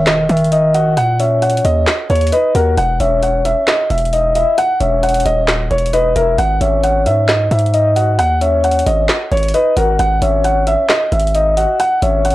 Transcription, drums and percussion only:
0.07 snare loud
0.07 clap loud
0.07 closed hi-hat medium
0.29 closed hi-hat medium
0.37 closed hi-hat medium
0.44 closed hi-hat medium
0.52 closed hi-hat medium
0.74 closed hi-hat medium
0.97 closed hi-hat medium
1.20 closed hi-hat medium
1.42 closed hi-hat medium
1.50 closed hi-hat medium
1.57 closed hi-hat medium
1.65 closed hi-hat medium
1.87 snare loud
1.87 clap loud
1.87 closed hi-hat medium
2.10 closed hi-hat soft
2.15 closed hi-hat medium
2.21 closed hi-hat medium
2.27 closed hi-hat medium
2.32 closed hi-hat medium
2.55 closed hi-hat medium
2.77 closed hi-hat medium
3.00 closed hi-hat medium
3.23 closed hi-hat medium
3.45 closed hi-hat medium
3.67 snare loud
3.67 clap loud
3.67 closed hi-hat medium
3.90 closed hi-hat medium
3.98 closed hi-hat medium
4.05 closed hi-hat medium
4.13 closed hi-hat medium
4.35 closed hi-hat medium
4.58 closed hi-hat medium
4.80 closed hi-hat medium
5.03 closed hi-hat medium
5.09 closed hi-hat medium
5.14 closed hi-hat medium
5.20 closed hi-hat medium
5.26 closed hi-hat medium
5.48 snare loud
5.48 clap loud
5.48 closed hi-hat medium
5.71 closed hi-hat soft
5.78 closed hi-hat medium
5.86 closed hi-hat medium
5.93 closed hi-hat medium
6.16 closed hi-hat medium
6.38 closed hi-hat medium
6.61 closed hi-hat medium
6.83 closed hi-hat medium
7.06 closed hi-hat medium
7.28 snare loud
7.28 clap loud
7.28 closed hi-hat medium
7.51 closed hi-hat medium
7.59 closed hi-hat medium
7.66 closed hi-hat medium
7.74 closed hi-hat medium
7.96 closed hi-hat medium
8.19 closed hi-hat medium
8.41 closed hi-hat medium
8.64 closed hi-hat medium
8.71 closed hi-hat medium
8.79 closed hi-hat medium
8.86 closed hi-hat medium
9.09 snare loud
9.09 clap loud
9.09 closed hi-hat medium
9.32 closed hi-hat soft
9.37 closed hi-hat medium
9.43 closed hi-hat medium
9.48 closed hi-hat medium
9.54 closed hi-hat medium
9.77 closed hi-hat medium
9.99 closed hi-hat medium
10.22 closed hi-hat medium
10.44 closed hi-hat medium
10.67 closed hi-hat medium
10.89 snare loud
10.89 clap loud
10.89 closed hi-hat medium
11.12 closed hi-hat medium
11.20 closed hi-hat medium
11.27 closed hi-hat medium
11.35 closed hi-hat medium
11.57 closed hi-hat medium
11.80 closed hi-hat medium
12.02 closed hi-hat medium
12.25 closed hi-hat medium
12.30 closed hi-hat medium

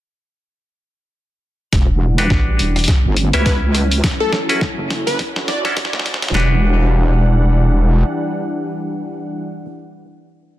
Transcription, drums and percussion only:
1.73 kick medium
1.73 snare soft
1.73 closed hi-hat medium
2.18 closed hi-hat medium
2.30 kick medium
2.30 snare medium
2.59 closed hi-hat soft
2.76 cross-stick soft
2.76 closed hi-hat soft
2.79 closed hi-hat soft
2.84 closed hi-hat soft
2.88 kick medium
2.88 snare medium
2.88 closed hi-hat medium
3.17 closed hi-hat soft
3.33 closed hi-hat medium
3.46 kick medium
3.46 snare medium
3.46 closed hi-hat medium
3.75 cross-stick soft
3.75 closed hi-hat medium
3.91 closed hi-hat medium
4.04 kick loud
4.04 snare medium
4.04 closed hi-hat medium
4.33 snare medium
4.49 closed hi-hat medium
4.61 kick medium
4.61 snare medium
4.90 snare medium
4.90 closed hi-hat soft
5.07 closed hi-hat medium
5.19 kick loud
5.19 snare medium
5.19 closed hi-hat medium
5.36 snare medium
5.48 snare loud
5.48 closed hi-hat soft
5.65 snare medium
5.65 closed hi-hat medium
5.77 kick loud
5.77 snare loud
5.77 closed hi-hat medium
5.85 snare medium
5.93 snare medium
5.99 snare medium
6.06 snare loud
6.06 closed hi-hat medium
6.14 snare medium
6.22 snare loud
6.22 closed hi-hat medium
6.28 snare loud
6.35 snare loud
6.35 clap medium

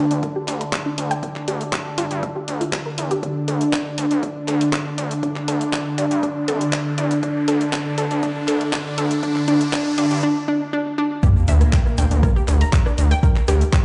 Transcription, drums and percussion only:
0.11 closed hi-hat soft
0.23 kick loud
0.23 closed hi-hat soft
0.48 clap soft
0.48 open hi-hat loud
0.61 open hi-hat medium
0.73 kick loud
0.73 clap loud
0.73 closed hi-hat soft
0.98 open hi-hat loud
1.11 closed hi-hat soft
1.23 kick loud
1.23 closed hi-hat soft
1.36 clap soft
1.48 open hi-hat loud
1.61 closed hi-hat soft
1.73 kick loud
1.73 clap loud
1.73 closed hi-hat soft
1.98 open hi-hat loud
2.11 closed hi-hat soft
2.23 kick loud
2.23 closed hi-hat soft
2.48 open hi-hat loud
2.61 closed hi-hat soft
2.73 kick loud
2.73 clap loud
2.73 closed hi-hat soft
2.98 open hi-hat loud
3.11 closed hi-hat soft
3.23 kick loud
3.23 closed hi-hat soft
3.48 open hi-hat loud
3.61 closed hi-hat soft
3.73 kick loud
3.73 clap loud
3.73 closed hi-hat soft
3.98 open hi-hat loud
4.11 closed hi-hat soft
4.23 kick loud
4.23 closed hi-hat soft
4.48 clap soft
4.48 open hi-hat loud
4.61 open hi-hat medium
4.73 kick loud
4.73 clap loud
4.73 closed hi-hat soft
4.98 open hi-hat loud
5.11 closed hi-hat soft
5.23 kick loud
5.23 closed hi-hat soft
5.36 clap soft
5.48 open hi-hat loud
5.61 closed hi-hat soft
5.73 kick loud
5.73 clap loud
5.73 closed hi-hat soft
5.98 open hi-hat loud
6.11 closed hi-hat soft
6.23 kick loud
6.23 closed hi-hat soft
6.48 open hi-hat loud
6.61 closed hi-hat soft
6.73 kick loud
6.73 clap loud
6.73 closed hi-hat soft
6.98 open hi-hat loud
7.11 closed hi-hat soft
7.23 kick loud
7.23 closed hi-hat soft
7.48 open hi-hat loud
7.61 closed hi-hat soft
7.73 kick loud
7.73 clap loud
7.73 closed hi-hat soft
7.98 open hi-hat loud
8.11 closed hi-hat soft
8.23 kick loud
8.23 closed hi-hat soft
8.48 clap soft
8.48 open hi-hat loud
8.61 open hi-hat medium
8.73 kick loud
8.73 clap loud
8.73 closed hi-hat soft
8.98 open hi-hat loud
9.11 closed hi-hat soft
9.23 kick loud
9.23 closed hi-hat soft
9.36 clap soft
9.48 open hi-hat loud
9.61 closed hi-hat soft
9.73 kick loud
9.73 clap loud
9.73 closed hi-hat soft
9.98 open hi-hat loud
10.11 closed hi-hat soft
11.23 kick loud
11.23 cross-stick medium
11.23 closed hi-hat soft
11.23 shaker soft
11.37 shaker soft
11.48 open hi-hat loud
11.48 shaker medium
11.61 cross-stick medium
11.61 closed hi-hat soft
11.61 shaker soft
11.73 kick loud
11.73 clap loud
11.73 closed hi-hat soft
11.73 shaker medium
11.86 cross-stick soft
11.86 shaker soft
11.98 open hi-hat loud
11.98 shaker loud
12.11 closed hi-hat soft
12.11 shaker soft
12.23 kick loud
12.23 cross-stick medium
12.23 closed hi-hat soft
12.23 shaker medium
12.36 shaker soft
12.48 cross-stick soft
12.48 clap soft
12.48 open hi-hat loud
12.48 shaker medium
12.61 open hi-hat medium
12.61 shaker soft
12.73 kick loud
12.73 clap loud
12.73 closed hi-hat soft
12.73 shaker medium
12.86 cross-stick medium
12.86 shaker soft
12.98 open hi-hat loud
12.98 shaker medium
13.11 cross-stick soft
13.11 closed hi-hat soft
13.11 shaker soft
13.23 kick loud
13.23 closed hi-hat soft
13.23 shaker soft
13.36 clap soft
13.36 shaker soft
13.48 cross-stick medium
13.48 open hi-hat loud
13.48 shaker loud
13.61 closed hi-hat soft
13.61 shaker soft
13.73 kick loud
13.73 cross-stick soft
13.73 clap loud
13.73 closed hi-hat soft
13.73 shaker medium

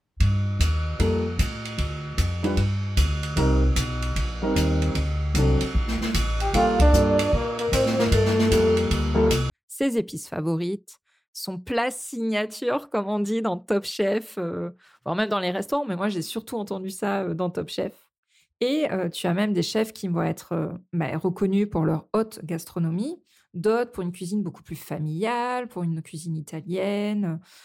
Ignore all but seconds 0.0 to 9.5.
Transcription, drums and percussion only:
0.20 kick soft
0.20 ride soft
0.60 kick soft
0.60 hi-hat pedal soft
0.60 ride medium
0.99 kick soft
0.99 ride soft
1.39 kick soft
1.39 hi-hat pedal soft
1.39 ride soft
1.65 ride soft
1.78 kick soft
1.78 ride soft
2.18 kick soft
2.18 hi-hat pedal soft
2.18 ride soft
2.44 ride soft
2.57 kick soft
2.57 ride soft
2.97 kick soft
2.97 hi-hat pedal medium
2.97 ride medium
3.23 ride soft
3.36 kick soft
3.36 ride soft
3.76 kick soft
3.76 hi-hat pedal medium
3.76 ride medium
4.02 ride soft
4.16 kick soft
4.16 ride soft
4.56 kick soft
4.56 hi-hat pedal medium
4.56 ride medium
4.82 ride soft
4.95 kick soft
4.95 ride soft
5.35 kick soft
5.35 hi-hat pedal soft
5.35 ride medium
5.61 ride soft
5.75 kick soft
5.88 snare soft
6.01 snare soft
6.14 kick soft
6.14 hi-hat pedal soft
6.14 ride medium
6.40 ride soft
6.54 kick soft
6.54 ride medium
6.80 kick medium
6.80 ride medium
6.94 hi-hat pedal medium
7.19 ride medium
7.33 kick soft
7.59 ride soft
7.72 kick soft
7.72 hi-hat pedal medium
7.72 ride medium
7.86 snare soft
7.99 snare soft
8.12 kick soft
8.12 ride medium
8.25 snare soft
8.39 snare soft
8.51 kick soft
8.51 hi-hat pedal medium
8.51 ride medium
8.77 ride soft
8.90 kick soft
8.90 ride soft
9.30 kick soft
9.30 hi-hat pedal medium
9.30 ride medium

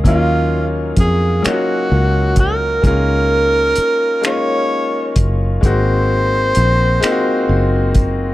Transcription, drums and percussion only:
0.05 kick medium
0.05 closed hi-hat medium
0.97 kick medium
0.97 closed hi-hat medium
1.44 finger snap medium
1.44 closed hi-hat medium
2.36 kick medium
2.36 closed hi-hat medium
2.84 kick loud
2.84 closed hi-hat medium
3.76 closed hi-hat medium
4.24 finger snap medium
4.24 closed hi-hat medium
5.16 kick medium
5.16 closed hi-hat medium
5.63 kick loud
5.63 closed hi-hat medium
6.55 closed hi-hat medium
7.03 finger snap loud
7.03 closed hi-hat medium
7.95 kick medium
7.95 closed hi-hat medium

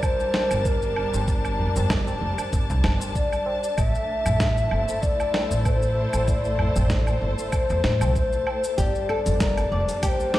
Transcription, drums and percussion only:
0.03 kick medium
0.03 low woodblock medium
0.03 shaker soft
0.20 tabla tin medium
0.20 shaker soft
0.34 snare medium
0.34 tabla na medium
0.51 low woodblock medium
0.51 shaker medium
0.65 kick medium
0.65 shaker soft
0.82 shaker soft
0.96 low woodblock medium
1.14 tabla na medium
1.14 shaker medium
1.28 kick medium
1.28 shaker soft
1.45 low woodblock medium
1.45 shaker soft
1.59 tabla ge medium
1.76 tabla na medium
1.76 tabla ge medium
1.76 shaker medium
1.90 kick loud
1.90 snare medium
1.90 low woodblock medium
1.90 shaker soft
2.07 tabla na medium
2.07 shaker soft
2.21 tabla tin soft
2.38 tabla na soft
2.38 tabla tin medium
2.38 low woodblock medium
2.38 shaker medium
2.53 kick loud
2.53 shaker medium
2.70 tabla tin medium
2.70 shaker soft
2.84 snare medium
2.84 tabla tin medium
2.84 low woodblock medium
3.00 tabla na medium
3.00 shaker medium
3.15 kick medium
3.15 shaker medium
3.33 low woodblock medium
3.33 shaker soft
3.46 tabla na medium
3.63 shaker medium
3.78 kick loud
3.78 low woodblock medium
3.78 shaker medium
3.95 shaker soft
4.26 tabla ge medium
4.26 low woodblock medium
4.26 shaker medium
4.40 kick loud
4.40 snare medium
4.40 shaker soft
4.57 shaker soft
4.71 tabla tin soft
4.71 low woodblock medium
4.88 tabla tin medium
4.88 shaker medium
5.03 kick loud
5.03 shaker medium
5.20 tabla tin medium
5.20 low woodblock medium
5.20 shaker soft
5.34 snare medium
5.34 tabla na medium
5.51 shaker medium
5.65 kick loud
5.65 low woodblock medium
5.65 shaker medium
5.82 shaker soft
6.13 tabla na medium
6.13 low woodblock medium
6.13 shaker medium
6.28 kick loud
6.28 shaker medium
6.45 shaker soft
6.59 tabla ge medium
6.59 low woodblock medium
6.76 tabla na medium
6.76 tabla ge medium
6.76 shaker medium
6.90 kick loud
6.90 snare medium
6.90 shaker soft
7.07 tabla na medium
7.07 low woodblock medium
7.07 shaker soft
7.22 tabla tin soft
7.38 tabla na soft
7.38 tabla tin medium
7.38 shaker medium
7.52 kick loud
7.52 low woodblock medium
7.52 shaker medium
7.70 tabla tin medium
7.70 shaker soft
7.84 snare medium
7.84 tabla tin medium
8.01 tabla na medium
8.01 low woodblock medium
8.01 shaker medium
8.16 kick loud
8.16 shaker medium
8.32 shaker soft
8.47 tabla na medium
8.47 low woodblock medium
8.64 shaker medium
8.78 kick loud
8.78 closed hi-hat medium
8.78 shaker soft
8.95 shaker soft
9.09 low woodblock medium
9.26 closed hi-hat soft
9.26 tabla ge medium
9.26 shaker medium
9.40 kick loud
9.40 snare medium
9.40 closed hi-hat medium
9.40 shaker soft
9.57 closed hi-hat soft
9.57 low woodblock medium
9.57 shaker soft
9.72 tabla tin soft
9.89 closed hi-hat soft
9.89 tabla tin medium
9.89 shaker medium
10.03 kick loud
10.03 closed hi-hat medium
10.03 low woodblock medium
10.03 shaker medium
10.20 tabla tin medium
10.20 shaker soft
10.33 snare medium
10.33 tabla na medium

